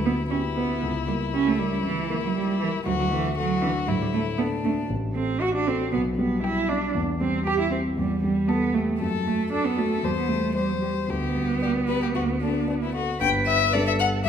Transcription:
Already playing: grand piano D2 B3 G4 B4, violin E4
0.06 cello B3, grand piano B3
0.30 cello C#4, violin E4, grand piano G4
0.56 cello B3, grand piano B4
0.83 grand piano C#2
1.07 cello G3, grand piano A#3
1.34 cello C#4, grand piano G4
1.48 cello A3
1.59 cello G3, grand piano A#4
1.84 grand piano C#3, cello E3
2.10 cello E3, grand piano A#3
2.23 cello F#3
2.35 cello G3, grand piano G4
2.60 cello E3, grand piano A#4
2.86 grand piano D2, cello F#3, violin F#4
2.99 cello F#3
3.11 cello E3, grand piano A3
3.36 cello F#3, violin F#4, grand piano A4
3.62 cello E3, grand piano D4
3.87 grand piano A2, cello F#3, violin E4
4.02 cello G3
4.13 cello A3, grand piano A3
4.38 cello B3, violin D4, grand piano A4
4.65 cello A3, grand piano D4
4.90 grand piano A1
5.15 grand piano A3, cello C4
5.40 grand piano F#4, violin F#4, cello F#4
5.55 cello D4
5.66 cello C4, grand piano A4
5.93 grand piano B1, cello B3
6.18 grand piano G3, cello B3
6.43 cello E4, grand piano G4, violin G4
6.69 cello D4, grand piano D4
6.95 grand piano E2
7.21 grand piano G3, cello C4
7.46 grand piano G4, cello G4, violin G4
7.59 cello E4
7.71 cello C4, grand piano C4
7.97 grand piano E2, cello G3
8.23 cello G3, grand piano G3
8.48 cello B3, violin A4, grand piano A4
8.74 cello A3, grand piano G4
9.00 grand piano F#2, violin A4
9.26 grand piano F#3, cello A3
9.51 cello D4, grand piano A4, violin A4
9.66 cello B3
9.77 cello A3, grand piano F#4
10.03 grand piano E2, cello G3, violin C5
10.17 cello B3
10.29 grand piano G3, cello A3
10.55 cello G3, grand piano C5, violin C5
10.69 cello F#3
10.82 cello G3, grand piano G4
11.08 grand piano D2, cello B3, violin G4
11.35 grand piano G3
11.62 violin G4, grand piano D5
11.88 grand piano G4, violin B4
12.03 violin G4
12.15 grand piano D2, violin F#4
12.41 grand piano A3, violin D4
12.68 violin D4, grand piano D5
12.83 violin E4
12.95 violin F#4, grand piano A4
13.21 grand piano G1 G2, cello B4, violin G5
13.46 violin E5
13.73 grand piano G3 D4 B4, cello A4, violin D5
13.87 violin E5
14.00 violin F#5
14.25 grand piano G1 G2, cello G4, violin E5

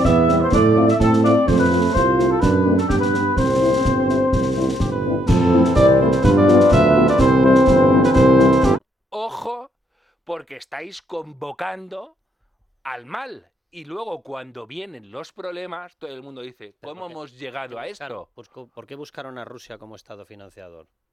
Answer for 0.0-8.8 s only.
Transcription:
0.04 tuba E2, trombone section B3, cornet E5, woodwind section E5, flute section E5, concert bass drum, snare
0.29 french horn section G3 C4 E4, snare
0.41 cornet C5, flute section C5, woodwind section C5
0.52 tuba A2, trombone section A3, cornet D5, woodwind section D5, flute section D5, concert bass drum, snare
0.76 french horn section A3 C4 F4
0.88 cornet E5, woodwind section E5, flute section E5, snare
0.99 tuba A2, trombone section C4, cornet A4, flute section A4, woodwind section A4, concert bass drum, snare
1.13 snare
1.23 french horn section A3 C4 F4, cornet D5, woodwind section D5, flute section D5, snare
1.47 tuba F2, trombone section A3, woodwind section C5, cornet C5, flute section C5, concert bass drum, snare, crash
1.58 woodwind section B4, flute section B4, cornet B4
1.71 french horn section A3 C4 F4
1.94 tuba C2, trombone section F4, woodwind section C5, flute section C5, cornet C5, concert bass drum, snare
2.18 french horn section A3 C4 F4, snare
2.29 flute section A4, cornet A4, woodwind section A4
2.40 tuba F#2, trombone section D4, woodwind section B4, flute section B4, cornet B4, concert bass drum, snare
2.66 french horn section A3 C4 D4
2.78 flute section A4, woodwind section A4, cornet A4, snare
2.89 tuba G2, trombone section B3, woodwind section G4, flute section G4, cornet G4, concert bass drum, snare
3.00 woodwind section B4, flute section B4, cornet B4, snare
3.14 french horn section G3 D4, snare
3.37 tuba C2, trombone section C4, flute section C5, woodwind section C5, cornet C5, concert bass drum, snare
3.61 french horn section G3 C4 E4
3.85 tuba G1, concert bass drum, snare
4.09 french horn section G3 C4 E4, snare
4.33 tuba C2, concert bass drum, snare
4.57 french horn section G3 C4 E4
4.78 tuba G1, flute section G4, cornet G4, concert bass drum, snare
4.92 cornet B4, flute section B4
5.05 french horn section G3 C4 E4
5.27 tuba F2, trombone section E3 C4, woodwind section E4 C5, cornet A4, flute section A4, concert bass drum, snare, crash
5.40 cornet A4, flute section A4
5.53 french horn section A3 C4 E4
5.65 snare
5.75 tuba C2, cornet D5, flute section D5, concert bass drum, snare
6.01 french horn section A3 C4 E4, cornet C5, flute section C5
6.12 snare
6.23 tuba G2, trombone section F3 B3, woodwind section F4 B4, flute section B4, cornet B4, concert bass drum, snare
6.36 flute section D5, cornet D5
6.48 french horn section G3 B3 F4, snare
6.60 snare
6.70 tuba D2, flute section E5, cornet E5, concert bass drum, snare
6.96 french horn section G3 B3 F4
7.07 flute section D5, cornet D5, snare
7.18 tuba C2, trombone section E3 C4, woodwind section E4 C5, flute section C5, cornet C5, concert bass drum, snare
7.43 french horn section G3 C4 E4, flute section C5, cornet C5
7.55 snare
7.67 tuba G1, concert bass drum, snare
7.91 french horn section G3 C4 E4
8.04 flute section B4, cornet B4, snare
8.15 tuba C2, cornet C5, flute section C5, concert bass drum, snare
8.39 french horn section G3 C4 E4, snare
8.52 snare
8.63 tuba G1, flute section G4, cornet G4, concert bass drum, snare
8.75 flute section B4, cornet B4

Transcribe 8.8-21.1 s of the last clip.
ojo, porque estáis convocando al mal. Y luego cuando vienen los problemas, todo el mundo dice, ¿cómo porque- hemos llegado a Claro, esto? ¿Por qué buscaron a Rusia como Estado financiador?